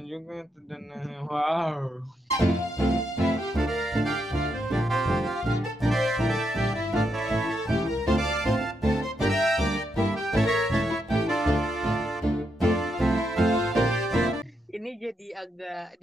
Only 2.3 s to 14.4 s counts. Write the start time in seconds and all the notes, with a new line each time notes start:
2.34 G5
2.40 F2 C3 E3 A3 C4 E4 F4 A4 F5
2.78 C2 C3 E3 A3 C4 E4 F4 A4
3.17 F2 C3 E3 A3 C4 E4 F4 A4 E5
3.38 G4 G5
3.55 D2 D3 A3 D4 F4 A4 D5 F5 A5
3.66 A#4 D5 F5 A#5
3.93 A1 D3 A3 D4 F4 A4 A5
4.04 G4 D5 G5
4.31 D2 D3 A3 D4 F4 F5
4.51 G#1 C4 C5
4.69 A#1 D3 G3 D4 F4 G4 D5
4.89 C4 F4 G4 C5
5.07 F1 D3 G3 D4 G4
5.26 F4 F5
5.44 A#1 D3 G3 D4 G4 F5
5.49 F4
5.64 A4 A5
5.81 A#1 D3 G3 D4 E4 A#4 D5 G5 A#5
5.90 C5 E5 G5 C6
6.18 A#1 D3 G3 D4 E4 A#4 A#5
6.29 A4 D5 E5 A5
6.54 A#1 D3 G3 D4 E4 G4 G5
6.74 G1 E4 E5
6.92 A1 D3 A3 D4 F4 A4 D5 F5
7.13 E4 A4 C#5 E5
7.30 A1 E3 A3 C#4 E4
7.50 A4 A5
7.67 E1 E3 A3 C#4 E4 G4 G5
7.86 C2 A#4 A#5
8.05 D2 D3 A3 C4 D4 F4 C5 F5 A5 C6
8.17 D5 F5 A5 D6
8.44 A1 D3 A3 C4 D4 F4 C5 C6
8.82 D2 D3 A3 C4 D4 F4 A4 C5 A5
9.02 C5 C6
9.19 G1 D3 G3 A#3 D4 G4 A#4 D5 G5 A#5 D6
9.29 E5 G5 A#5 E6
9.58 D2 D3 G3 A#3 D4 G4 A#4 D5 D6
9.95 G1 D3 G3 A#3 D4 E4 G4 A#4 E5
10.15 G4 G5
10.33 A1 E3 A3 C#4 E4 A4 C#5 E5 A5
10.42 A#4 A#5
10.47 C#5 E5
10.71 E1 E3 A3 C#4 E4 A4 A5
10.90 E4 E5
11.09 A1 E3 A3 C#4 E4 G4 A4 G5
11.28 D4 F4 A4 D5
11.46 D2 D3 A3 D4 F4 A4
11.84 A1 D3 A3 D4 F4 A4
12.21 D2 D3 A3 D4 F4 A4
12.61 F2 C3 F3 A3 C4 D4 F4 A4 D5
12.92 F4 F5
12.98 C2 C3 F3 A3 C4 E4 F4 A4 C5 E5
13.36 F2 C3 F3 A3 C4 F4 A4 C5 F5
13.56 G#1
13.74 A#1 D3 A#3 C4 D4 F4 G4 A#4 C5 D5 G5
14.12 F1 D3 A#3 C4 D4 E4 F4 A#4 E5
14.32 D4 D5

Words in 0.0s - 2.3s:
juga dan wow.